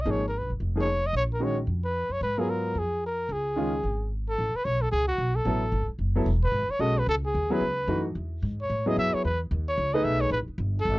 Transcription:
0.01 trumpet D#5
0.05 upright bass G#1, grand piano F3 A#3 D#4 G#4
0.11 trumpet C#5
0.28 trumpet A#4
0.38 upright bass A#1, trumpet B4
0.50 upright bass G1
0.60 upright bass F1
0.76 grand piano F3 A#3 D#4 G#4
0.80 trumpet C#5
1.06 trumpet D#5
1.13 upright bass A#1, trumpet C#5
1.34 trumpet A#4
1.40 grand piano D#3 G#3 C#4 F#4, trumpet C#5
1.67 upright bass F2
1.85 trumpet B4
2.09 upright bass F#2, trumpet C#5
2.21 upright bass G#2, trumpet B4
2.38 grand piano F#3 B3 F4 A#4, trumpet G#4
2.50 trumpet A#4
2.75 upright bass F2, trumpet G#4
3.06 trumpet A#4
3.29 upright bass C#2, trumpet G#4
3.56 grand piano D#3 G#3 C#4 F4
3.83 upright bass G#1
4.28 trumpet A4
4.38 upright bass A1
4.54 trumpet B4, muted upright bass stroke
4.65 upright bass B1, trumpet C#5
4.82 trumpet A4
4.92 upright bass C#2, trumpet G#4
5.08 trumpet F#4
5.18 upright bass B1
5.36 trumpet A4
5.45 upright bass A1, grand piano F#3 B3 E4 A4
5.72 upright bass G#1
5.88 muted upright bass stroke
5.99 upright bass F#1
6.15 grand piano F#3 B3 E4 A4
6.26 upright bass E1
6.44 trumpet B4
6.52 upright bass G#1
6.69 trumpet C#5, muted upright bass stroke
6.79 upright bass B1, grand piano G#3 C#4 F#4 A4, trumpet D#5
6.99 trumpet B4
7.07 upright bass C#2, trumpet A4
7.25 trumpet G#4
7.34 upright bass D#2
7.50 grand piano F#3 B3 E4 G#4, trumpet B4
7.61 upright bass C#2
7.87 upright bass F#2, grand piano E3 A3 D#4 F#4
8.15 upright bass E2
8.42 upright bass G#2
8.62 trumpet C#5
8.70 upright bass A2
8.86 grand piano F#3 B3 E4 G#4, trumpet D#5
8.97 upright bass F#2, trumpet E5
9.14 trumpet C#5, muted upright bass stroke
9.24 upright bass E2, trumpet B4
9.51 upright bass D#2
9.68 trumpet C#5
9.78 upright bass C#2
9.94 grand piano A3 D#4 G#4 B4, trumpet D#5
10.04 upright bass B1, trumpet E5
10.21 trumpet C#5
10.31 upright bass A1, trumpet B4
10.48 muted upright bass stroke
10.58 upright bass G1
10.80 trumpet A4
10.85 upright bass G#1

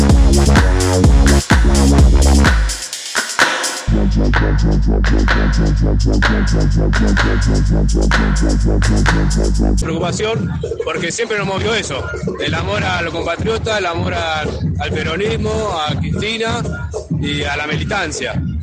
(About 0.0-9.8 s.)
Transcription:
0.09 wobble bass C#2, kick, closed hi-hat, ride, cabasa
0.33 open hi-hat, cabasa
0.46 wobble bass C#2, closed hi-hat, cabasa
0.57 wobble bass F#2, kick, clap, closed hi-hat, ride, cabasa
0.80 open hi-hat, cabasa
0.93 closed hi-hat, cabasa
1.04 wobble bass C#2, kick, closed hi-hat, ride, cabasa
1.27 clap, open hi-hat, cabasa
1.40 closed hi-hat, cabasa
1.51 kick, clap, closed hi-hat, ride, cabasa
1.64 wobble bass C#2
1.75 open hi-hat, cabasa
1.88 closed hi-hat, cabasa
1.98 kick, closed hi-hat, ride, cabasa
2.11 wobble bass C#2
2.22 open hi-hat, cabasa
2.35 closed hi-hat, cabasa
2.46 kick, clap, closed hi-hat, ride, cabasa
2.69 open hi-hat, cabasa
2.82 closed hi-hat, cabasa
2.93 closed hi-hat, ride, cabasa
3.06 open hi-hat
3.16 clap, open hi-hat, cabasa
3.29 closed hi-hat, cabasa
3.40 clap, closed hi-hat, ride, cabasa
3.64 open hi-hat, cabasa
3.77 closed hi-hat, cabasa
3.87 wobble bass G#1, cabasa
4.11 cabasa
4.24 cabasa
4.35 clap, cabasa
4.59 cabasa
4.72 cabasa
4.82 cabasa
5.06 clap, cabasa
5.19 cabasa
5.29 clap, cabasa
5.53 cabasa
5.66 cabasa
5.77 cabasa
6.00 cabasa
6.13 cabasa
6.24 clap, cabasa
6.48 cabasa
6.60 cabasa
6.71 cabasa
6.95 clap, cabasa
7.08 cabasa
7.18 clap, cabasa
7.42 cabasa
7.55 cabasa
7.66 cabasa
7.89 cabasa
8.02 cabasa
8.13 clap, cabasa
8.36 cabasa
8.49 cabasa
8.60 cabasa
8.84 clap, cabasa
8.97 cabasa
9.07 clap, cabasa
9.31 cabasa
9.44 cabasa
9.55 cabasa
9.78 cabasa

